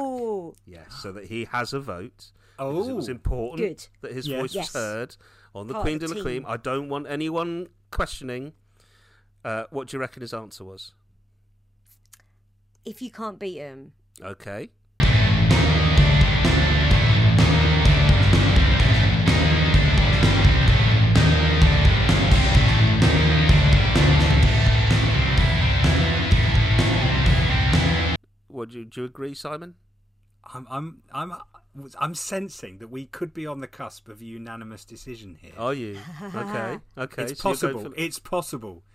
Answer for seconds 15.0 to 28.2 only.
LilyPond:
<<
  \new Staff \with { instrumentName = "Distorted electric guitar" } { \clef bass \time 4/4 \key a \minor \tempo 4 = 128 <a, e a>8 <a, e>8 <dis ais dis'>4 <d a d'>8 <g, d g>8 <d a d'>4 | <a, e a>8 <a, e>8 <dis ais dis'>4 <d a d'>8 <g, d g>4 <c g c'>8 | <a, e a>8 <a, e>8 <dis ais dis'>4 <d a d'>8 <g, d g>4 <c g c'>8 | <a, e a>8 <a, e>8 <dis ais dis'>4 <d a d'>8 <g, d g>4 <c g c'>8 |
<a, e a>8 <a, e>8 <dis ais dis'>4 <d a d'>8 <g, d g>8 <d a d'>4 | <a, e a>4. <c g c'>8 <e b e'>8 <c g c'>8 <e b e'>4 | <a, e a>4. <c g c'>8 <e b e'>8 <c g c'>8 <e b e'>4 | }
  \new Staff \with { instrumentName = "Picked electric bass" } { \clef bass \time 4/4 \key a \minor a,,8 a,,8 dis,4 d,8 g,,8 d,4 | a,,8 a,,8 dis,4 d,8 g,,4 c,8 | a,,8 a,,8 dis,4 d,8 g,,4 c,8 | a,,8 a,,8 dis,4 d,8 g,,4 c,8 |
a,,8 a,,8 dis,4 d,8 g,,8 d,4 | a,,4. c,8 e,8 c,8 e,4 | a,,4. c,8 e,8 c,8 e,4 | }
  \new DrumStaff \with { instrumentName = "Drums" } \drummode { \time 4/4 <cymc bd>4 <cymc sn>4 <cymc bd>8 bd8 <cymc sn>4 | <cymc bd>4 <cymc sn>4 <cymc bd>8 bd16 sn16 <cymc sn>8 bd8 | <cymc bd>16 sn8. <cymc sn>4 <cymc bd>8 bd16 sn16 <cymc sn>8 bd8 | <cymc bd>4 <cymc sn>4 <cymc bd>8 bd8 <cymc sn>8 <cymc bd>8 |
<cymc bd>16 sn8. <cymc sn>4 <cymc bd>8 bd8 <cymc sn>8 sn16 tomfh16 | <cymc bd>8 bd8 <hho sn>4 <hho bd>4 <hho sn>4 | <hho bd>8 bd8 <hho sn>4 <hho bd>4 <hho sn>4 | }
>>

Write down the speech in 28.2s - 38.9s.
What do you, do you agree, Simon? I'm, I'm, I'm, I'm sensing that we could be on the cusp of a unanimous decision here. Are you? Okay. Okay. it's so possible. for- It's possible.